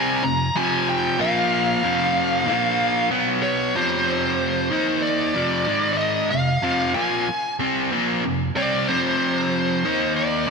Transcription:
Already playing: overdriven electric guitar C3 G3 C4, lead electric guitar G#5
0.23 overdriven electric guitar F2 C3, lead electric guitar A#5
0.56 overdriven electric guitar F2 C3 F3, lead electric guitar G#5
0.89 lead electric guitar G5
1.19 overdriven electric guitar A#2 F3 A#3, lead electric guitar F5
1.83 overdriven electric guitar F2 C3 F3
2.47 overdriven electric guitar A#2 F3 A#3
3.11 overdriven electric guitar B2 F#3 B3
3.43 lead electric guitar C#5
3.75 overdriven electric guitar F2 C3 F3, lead electric guitar C5
4.71 overdriven electric guitar D#3 A#3 D#4
5.02 lead electric guitar D5
5.35 overdriven electric guitar F2 C3 F3
5.67 overdriven electric guitar G#2 D#3 G#3
5.93 lead electric guitar D5
5.97 lead electric guitar D#5
6.30 overdriven electric guitar F2 C3, lead electric guitar F5
6.63 overdriven electric guitar F2 C3 F3
6.95 overdriven electric guitar A#2 F3 A#3, lead electric guitar G#5
7.28 muted overdriven electric guitar stroke
7.60 overdriven electric guitar C3 G3 C4
7.92 overdriven electric guitar A#2 F3 A#3
8.24 overdriven electric guitar F2 C3
8.56 overdriven electric guitar C3 G3 C4, lead electric guitar D5
8.88 overdriven electric guitar F2 C3 F3, lead electric guitar C5
9.85 overdriven electric guitar D#3 A#3 D#4
10.17 lead electric guitar D5

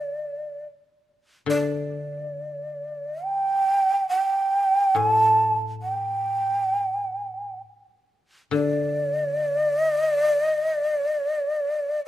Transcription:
Already playing: koto D3, shakuhachi D5
1.46 koto D3, shakuhachi D5
3.23 shakuhachi G5
4.09 shakuhachi G5
4.95 koto A2, shakuhachi G#5
5.08 shakuhachi A5
5.82 shakuhachi G5
8.51 koto D3, shakuhachi D5
9.76 shakuhachi D#5
10.09 shakuhachi D5
10.46 shakuhachi D#5
10.79 shakuhachi D5

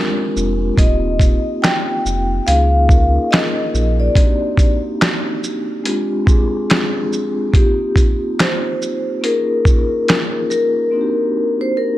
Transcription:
Already playing: vibraphone G#3 C4 D4 F4 G4 A#4
0.36 sub bass F1, shaker
0.76 sub bass D#1, vibraphone A#3 C4 D#4 F4 G4 D#5, kick, closed hi-hat
1.20 kick, closed hi-hat, shaker
1.62 vibraphone G5, finger snap, snare, closed hi-hat
2.05 sub bass F1, shaker
2.45 sub bass C#2, vibraphone A#3 C#4 D#4 F4 G#4 F5, closed hi-hat
2.87 vibraphone A#3 C#4 D#4 F4 A#4, kick, shaker
3.31 vibraphone D#5, finger snap, snare, closed hi-hat
3.74 sub bass A#1, shaker
4.00 vibraphone D5
4.14 vibraphone A#3 C4 D4 D#4 F#4, kick, closed hi-hat
4.24 vibraphone G4
4.57 kick, closed hi-hat, shaker
5.01 finger snap, snare, closed hi-hat
5.44 shaker
5.83 vibraphone G#3 C4 D4 F4 G4, closed hi-hat
6.25 vibraphone G#3 C4 D4 F4 G#4, kick, shaker
6.70 finger snap, snare, closed hi-hat
7.13 shaker
7.52 vibraphone A#3 C4 D#4 F4 G4, kick, closed hi-hat
7.96 kick, closed hi-hat, shaker
8.39 vibraphone C5, finger snap, snare, closed hi-hat
8.82 shaker
9.22 vibraphone A#3 C#4 D#4 F4 G#4 A#4, closed hi-hat
9.64 vibraphone A#3 C#4 D#4 F4 A#4, kick, shaker
10.08 finger snap, snare, closed hi-hat
10.50 vibraphone A#4, shaker
10.91 vibraphone A#3 C4 D4 D#4 F#4
11.01 vibraphone G4
11.61 vibraphone C5
11.77 vibraphone A#4

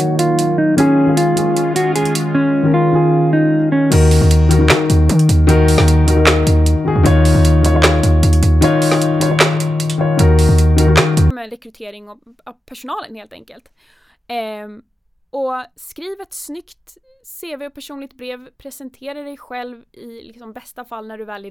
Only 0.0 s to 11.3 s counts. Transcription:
Already playing: grand piano D#3 D#4 F#4 A#4 C#5, analog synth pad D#3 F#3 A#3 D#4, clean electric guitar F#4
0.19 clean electric guitar F4, closed hi-hat
0.39 closed hi-hat
0.58 clean electric guitar D#4
0.77 grand piano D#3 C#4 F4 G#4, analog synth pad G#3 C#4 F4, clean electric guitar C#4, closed hi-hat
1.06 grand piano D#3 C#4 F4 G#4
1.17 clean electric guitar F4, closed hi-hat
1.36 grand piano D#3 C#4 F4 G#4, closed hi-hat
1.57 closed hi-hat
1.76 clean electric guitar F#4, closed hi-hat
1.96 clean electric guitar G#4, closed hi-hat
2.05 closed hi-hat
2.15 closed hi-hat
2.35 clean electric guitar C#4
2.63 grand piano D#3 C#4 F4 A#4
2.74 clean electric guitar F4
2.92 grand piano D#3 C#4 F4 G#4
3.33 clean electric guitar D#4
3.72 clean electric guitar C#4
3.90 808-style bass D#2, grand piano D#3 D#4 F#4 A#4, closed hi-hat, crash
4.11 open hi-hat
4.21 808-style bass D#2
4.31 closed hi-hat
4.49 grand piano D#3 D#4 F#4 A#4, closed hi-hat
4.59 grand piano D#3 D#4 F#4 A#4
4.70 808-style bass D#3, snare, clap, closed hi-hat
4.90 808-style bass D#2, closed hi-hat
5.09 808-style bass D#3, closed hi-hat
5.19 closed hi-hat
5.29 808-style bass D#2, closed hi-hat
5.47 grand piano D#3 D#4 F#4 A#4, closed hi-hat
5.68 open hi-hat
5.78 808-style bass D#2, snare
5.88 closed hi-hat
6.06 grand piano D#3 D#4 F#4 A#4, closed hi-hat
6.15 grand piano D#3 D#4 F#4 A#4
6.27 snare, clap, closed hi-hat
6.47 808-style bass D#2, closed hi-hat
6.66 closed hi-hat
6.85 grand piano D#3 D#4 F#4 G#4
6.96 808-style bass D#2
7.03 808-style bass D#2, grand piano D#3 D#4 F4 C#5, closed hi-hat
7.25 open hi-hat
7.35 808-style bass D#2
7.45 closed hi-hat
7.63 grand piano D#3 D#4 F4 C#5, closed hi-hat
7.73 grand piano D#3 D#4 F4 C#5
7.83 snare, clap, closed hi-hat
8.03 808-style bass D#2, closed hi-hat
8.23 808-style bass D#2, closed hi-hat
8.33 closed hi-hat
8.43 808-style bass D#2, closed hi-hat
8.61 grand piano D#3 D#4 F4 C#5, closed hi-hat
8.82 open hi-hat
8.92 snare
9.02 closed hi-hat
9.19 grand piano D#3 D#4 F4 C#5, closed hi-hat
9.28 grand piano D#3 D#4 F4 C#5
9.40 snare, clap, closed hi-hat
9.60 closed hi-hat
9.80 closed hi-hat
9.90 closed hi-hat
9.98 grand piano D#3 D#4 F4 C#5
10.17 808-style bass D#2, grand piano D#3 D#4 F#4 A#4, closed hi-hat
10.39 open hi-hat
10.49 808-style bass D#2
10.58 closed hi-hat
10.76 grand piano D#3 D#4 F#4 A#4, closed hi-hat
10.86 grand piano D#3 D#4 F#4 A#4
10.97 808-style bass D#3, snare, clap, closed hi-hat
11.17 808-style bass D#2, closed hi-hat

